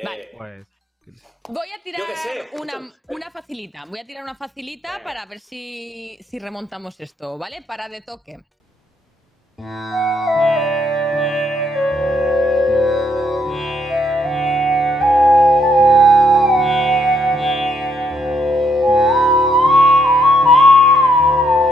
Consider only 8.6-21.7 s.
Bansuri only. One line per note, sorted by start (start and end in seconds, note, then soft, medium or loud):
9.92 10.28 F#5 medium
10.27 10.58 E5 medium
10.56 11.77 D5 medium
11.75 13.39 C#5 medium
13.90 14.26 E5 medium
14.25 15.03 F#5 medium
15.01 15.61 G#5 medium
15.61 15.74 A5 medium
15.72 16.37 G#5 medium
16.35 16.54 G5 medium
16.54 18.13 F#5 medium
18.82 19.15 G#5 medium
19.13 19.50 B5 medium
19.51 19.69 C6 medium
19.69 20.06 C#6 medium
20.05 20.24 B5 medium
20.22 20.44 C#6 medium
20.45 20.97 C#6 loud
20.95 21.34 B5 medium
21.33 21.52 A#5 medium
21.52 21.71 A5 medium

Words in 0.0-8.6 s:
Vale. Pues. Voy a tirar una, una facilita. Voy a tirar una facilita para ver si, si remontamos esto, ¿vale? Para de toque.